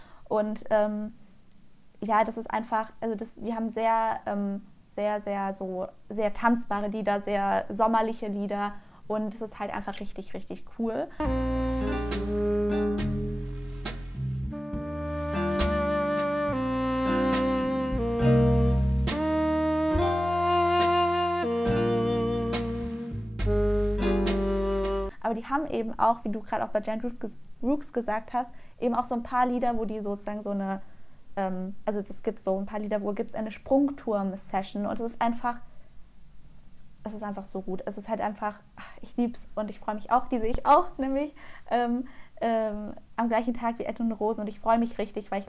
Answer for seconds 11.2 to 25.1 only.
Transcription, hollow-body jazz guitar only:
X:1
M:4/4
L:1/8
Q:"Swing" 1/4=69
K:Bb
V:1 name="Hollow-body jazz guitar"
z [_A,DG]2 [A,DG]4- [A,DG] | z [G,DF]4 [G,DF]3 | [G,B,E]4 [F,EG]4 | [G,DF]4 z [G,=B,F_A]3 |]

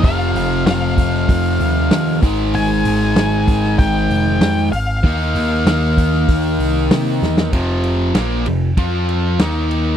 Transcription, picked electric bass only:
X:1
M:4/4
L:1/8
Q:1/4=96
K:Fm
V:1 name="Picked electric bass" clef=bass
F,,, F,,, F,,,2 F,,, E,, E,, A,,, | A,,, A,,, A,,,2 A,,, F,,, F,, A,,, | E,, E,, E,,2 E,, C,, C, =E,, | F,,,2 B,,, F,,, F,,2 E,,2 |]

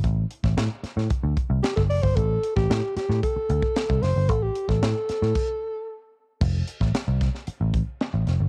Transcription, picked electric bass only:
X:1
M:4/4
L:1/16
Q:1/4=113
K:Flyd
V:1 name="Picked electric bass" clef=bass
A,,,2 z A,,, A,, z2 A,, z D,, z C,, z G,,, ^F,,, G,,, | A,,,2 z A,,, A,, z2 A,, z2 D,, z2 C,, ^F,,, G,,, | A,,,2 z A,,, A,, z2 A,, z8 | F,,,2 z A,,, z C,,2 z2 A,,,2 z2 A,,, F,,, G,,, |]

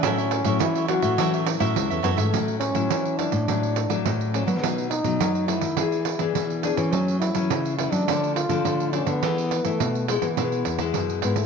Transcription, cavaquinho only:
X:1
M:4/4
L:1/16
Q:1/4=104
K:A
V:1 name="Cavaquinho"
[FAce] [Ace] z [Ace]2 [Ace]2 [Ace] [FAce] [Ace] z [Ace]2 [Ace] [FAce] [Ace] | z16 | z16 | z16 |
z16 |]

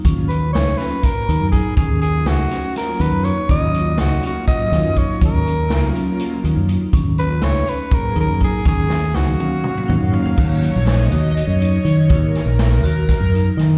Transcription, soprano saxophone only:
X:1
M:7/8
L:1/8
Q:1/4=122
K:Ebm
V:1 name="Soprano saxophone"
z c d c B2 A | A A G2 B c d | e2 G G e2 d | B3 z4 |
z c d c B B A | A2 G4 z | z6 z | z6 z |]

